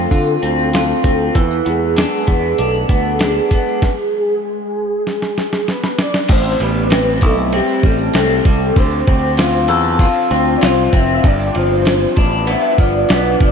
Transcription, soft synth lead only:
Already playing: A4
0.75 A4
1.37 E4
1.68 G#4
2.60 A4
2.92 A4
3.24 G#4
3.55 G#4
5.71 B4
6.02 D5
6.32 C5
6.63 B4
7.25 A4
7.55 G4
7.86 A4
8.78 C5
10.57 D5
10.65 C5
10.96 E5
11.27 D5
11.57 C5
12.18 B4
12.50 E5
12.80 D5

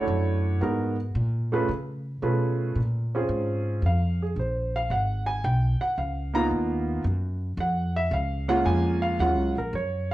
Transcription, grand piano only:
Already playing: A3 D4 E4 F#4 C#5
0.61 G#3 B3 D#4 F#4 A#4
1.52 A3 C#4 F4 G#4 B4
2.22 A3 C#4 F4 G#4 B4
3.15 C4 C#4 F4 G#4
3.86 F5
4.23 G#4
4.40 C5
4.76 F5
4.92 F#5
5.27 G#5
5.45 G5
5.81 F#5
5.98 F5
6.34 A#3 B3 D#4 F4 A#5
7.60 F#5
7.96 E5
8.14 F5
8.48 G#3 A#3 C#4 F4 F#5
8.66 G#5
9.02 F5
9.20 F#3 G#3 C#4 F4 F#5
9.58 A#4
9.75 C#5

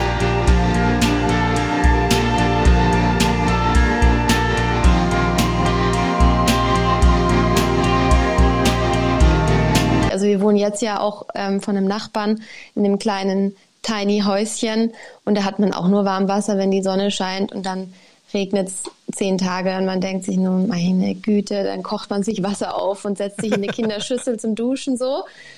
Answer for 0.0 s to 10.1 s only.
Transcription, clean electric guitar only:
Already playing: F3 A#3 D4 G4
0.21 D4
0.48 F3
0.75 A#3
1.02 D4
1.30 A4
1.57 A#3
1.84 D4
2.12 A4
2.39 D4
2.66 F3
2.93 A#3
3.20 D4
3.48 A4
3.75 A#3
4.02 D4
4.29 A4
4.57 D4
4.84 F3
5.11 A#3
5.38 C4
5.66 G4
5.93 A#3
6.20 C4
6.47 G4
6.74 C4
7.02 F3
7.29 A#3
7.57 C4
7.83 G4
8.11 A#3
8.38 C4
8.65 G4
8.93 C4
9.20 D#3
9.48 A3
9.75 C4
10.02 G4

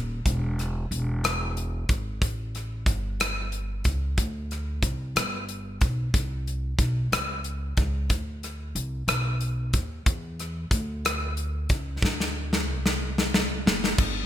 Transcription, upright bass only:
Already playing: D#1
0.26 E1
0.91 E1
1.90 G#1
2.22 A1
2.86 G1
3.86 C#2
4.18 D2
4.83 C2
5.16 G1
5.82 B1
6.14 C2
6.79 B1
7.12 C#2
7.78 C#2
8.10 D2
8.75 C2
9.08 B1
9.74 D#2
10.06 E2
10.71 D2
11.70 C#2
12.03 D2
12.68 C2
13.66 F#1
13.98 G1

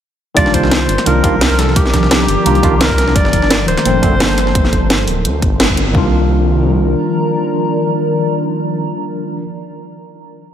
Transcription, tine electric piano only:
0.35 D#3 G3 A#3 D4 F4
1.05 D#3 G3 A#3 D4 F4
1.23 D#3 G3 A#3 D4 F4
2.45 D#3 G3 A#3 D4 F4
2.62 D#3 G3 A#3 D4 F4
3.85 A#2 D3 F3 A3 C4
4.02 A#2 D3 F3 A3 C4
5.92 D#3 G3 A#3
5.96 D4 F4

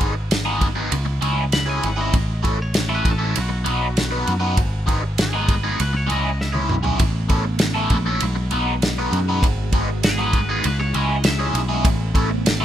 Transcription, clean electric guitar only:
1.53 B5
1.70 G#5
1.86 F#5
2.01 D#5
2.62 C#5
2.95 B4
3.11 A4
3.41 F#4
5.22 G#4
5.36 B4
5.68 G#4
5.81 B4
5.97 C#5
6.12 D#5
6.41 E5
10.05 G#4
10.21 B4
10.51 G#4
10.66 B4
10.80 C#5
10.95 D#5
11.26 E5

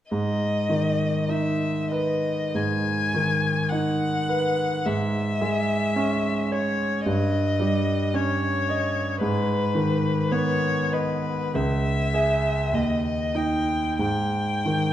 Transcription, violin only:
0.11 D#5
1.29 E5
1.92 D#5
2.56 G#5
3.69 F#5
4.85 E5
6.52 C#5
7.06 D#5
8.15 C#5
9.22 B4
10.32 C#5
10.93 B4
11.55 E5
12.74 D#5
13.06 D#5
13.36 G5
14.01 G5

